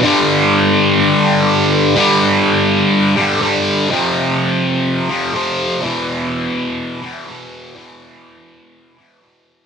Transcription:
X:1
M:4/4
L:1/8
Q:1/4=124
K:Gmix
V:1 name="Overdriven electric guitar" clef=bass
[G,,D,G,]8 | [G,,D,G,]4- [G,,D,G,] [G,,D,G,] [G,,D,G,]2 | [F,,C,F,]4- [F,,C,F,] [F,,C,F,] [F,,C,F,]2 | [E,,B,,E,]4- [E,,B,,E,] [E,,B,,E,] [E,,B,,E,]2 |
[E,,B,,E,]4- [E,,B,,E,] [E,,B,,E,] [E,,B,,E,]2 |]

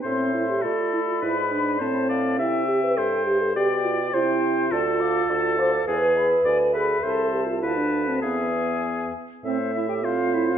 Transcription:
X:1
M:2/4
L:1/16
Q:1/4=102
K:Am
V:1 name="Flute"
c'4 b4- | b4 a4 | g8 | g4 g4 |
a2 d'2 a2 d'2 | ^g2 b2 g2 b2 | a4 a4 | ^g6 z2 |
c2 e g f2 e f |]
V:2 name="Clarinet"
e4 d4- | d4 c2 f2 | e8 | d4 c4 |
d2 f2 d2 f2 | B2 e2 d2 e2 | e4 f4 | e6 z2 |
C2 E G F2 E F |]
V:3 name="Oboe"
c4 A4 | B4 c2 d2 | e4 c4 | d4 c4 |
A8 | ^G4 d2 B2 | c2 z2 B4 | ^G6 z2 |
e4 c4 |]
V:4 name="French horn"
C2 E G F2 E F | E2 D2 C4 | E2 G B A2 G A | G2 F2 E4 |
F6 c2 | B6 ^G2 | A2 G F E D2 C | B,6 z2 |
A,4 C4 |]
V:5 name="Bassoon" clef=bass
A,,4 A,4 | ^G,,4 A,,4 | C,4 G,,4 | B,,4 C,4 |
D,,4 D,,4 | E,,4 D,,4 | C,,4 D,,4 | E,,6 z2 |
A,,8 |]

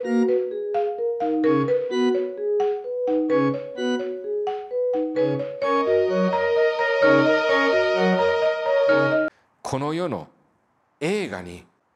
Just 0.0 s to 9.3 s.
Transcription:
X:1
M:4/4
L:1/8
Q:1/4=129
K:Dbmix
V:1 name="Glockenspiel"
z8 | z8 | z8 | [K:F#] z6 e' z |
z6 e' z |]
V:2 name="Marimba"
z c z f z f B c | z d z g z g c d | z d z g z g c d | [K:F#] c d z a d a c d |
c d z a d a c d |]
V:3 name="Violin section"
z8 | z8 | z8 | [K:F#] [Ad]8- |
[Ad]6- [Ad] z |]
V:4 name="Clarinet"
z8 | z8 | z8 | [K:F#] A A A A A A A A |
A A A A A A A z |]
V:5 name="Vibraphone"
G z A z B E z2 | G z A z c E z2 | G z A z c E z2 | [K:F#] A F c A z c D z |
A F c A z c D z |]
V:6 name="Pipe organ" clef=bass
B, z4 z D, z | C z4 z D, z | C z4 z D, z | [K:F#] C z F, z3 C, z |
C z F, z3 C, z |]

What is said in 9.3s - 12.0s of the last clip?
この世の映画に